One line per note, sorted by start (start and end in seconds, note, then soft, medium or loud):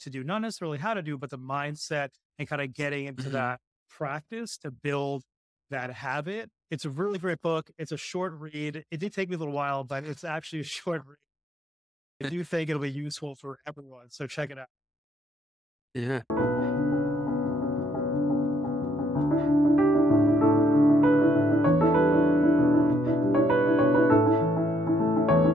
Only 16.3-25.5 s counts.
16.30 16.41 E2 soft
16.30 16.41 E3 soft
16.30 16.40 A3 soft
16.30 16.40 C#4 soft
16.30 16.41 E4 soft
16.30 16.41 G4 medium
16.30 16.40 A4 medium
16.37 16.55 B1 soft
16.37 18.47 B4 medium
16.57 16.72 B3 soft
16.57 16.73 C#4 soft
16.75 17.02 D3 soft
16.92 17.23 B3 soft
16.92 17.23 C#4 soft
17.27 17.42 B3 soft
17.27 17.42 C#4 soft
17.45 17.71 F#2 soft
17.61 17.76 B3 soft
17.61 17.77 C#4 soft
17.78 17.94 F#2 soft
17.94 18.11 B3 soft
17.94 18.10 C#4 soft
18.12 18.40 D3 soft
18.30 18.61 B3 soft
18.30 18.61 C#4 soft
18.64 18.80 B3 soft
18.64 18.80 C#4 soft
18.81 19.09 F#2 soft
18.99 19.14 B3 soft
18.99 19.14 C#4 soft
19.15 19.31 D2 soft
19.31 19.46 D4 soft
19.31 19.46 E4 soft
19.46 19.73 D3 soft
19.65 19.93 D4 soft
19.65 19.93 E4 soft
19.78 20.41 G4 medium
19.95 20.09 D4 soft
19.95 20.09 E4 soft
20.10 20.35 A2 soft
20.27 20.40 D4 soft
20.27 20.40 E4 soft
20.41 20.57 A2 soft
20.41 21.02 A4 medium
20.57 20.71 D4 soft
20.57 20.71 E4 soft
20.73 20.97 D3 soft
20.90 21.16 D4 soft
20.90 21.16 E4 soft
21.03 21.64 B4 medium
21.21 21.33 D4 soft
21.21 21.34 E4 soft
21.35 21.58 A2 soft
21.51 21.64 D4 soft
21.51 21.63 E4 soft
21.64 21.80 E2 soft
21.64 21.79 C#5 medium
21.81 21.94 D4 soft
21.81 21.94 E4 soft
21.81 21.95 A4 medium
21.94 22.20 G3 soft
21.94 23.33 B4 medium
22.12 22.39 D4 soft
22.12 22.39 E4 soft
22.43 22.56 D4 soft
22.43 22.56 E4 soft
22.58 22.82 B2 soft
22.74 22.87 D4 soft
22.74 22.87 E4 soft
22.90 23.04 B2 soft
23.06 23.18 D4 soft
23.06 23.18 E4 soft
23.22 23.44 G3 soft
23.34 23.62 D4 soft
23.34 23.62 E4 soft
23.34 23.49 C#5 medium
23.50 23.79 B4 medium
23.66 23.79 D4 soft
23.66 23.79 E4 soft
23.79 24.04 B2 soft
23.79 23.94 C#5 medium
23.94 24.08 D4 soft
23.94 24.08 E4 soft
23.94 24.09 B4 medium
24.10 24.25 A2 soft
24.10 25.30 A4 medium
24.26 24.39 C#4 soft
24.26 24.39 E4 soft
24.41 24.64 E3 soft
24.56 24.82 C#4 soft
24.56 24.83 E4 soft
24.87 24.99 C#4 soft
24.87 24.99 E4 soft
25.00 25.24 A3 soft
25.16 25.29 C#4 soft
25.16 25.29 E4 soft
25.28 25.44 E2 soft
25.28 25.54 C#5 medium
25.45 25.54 C#4 soft
25.45 25.54 E4 soft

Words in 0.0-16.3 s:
to do, not necessarily how to do, but the mindset and kind of getting into mm-hmm. that practice to build that habit. It's a really great book. It's a short read. It did take me a little while, but it's actually a short read. I do think it'll be useful for everyone. So check it out. Yeah,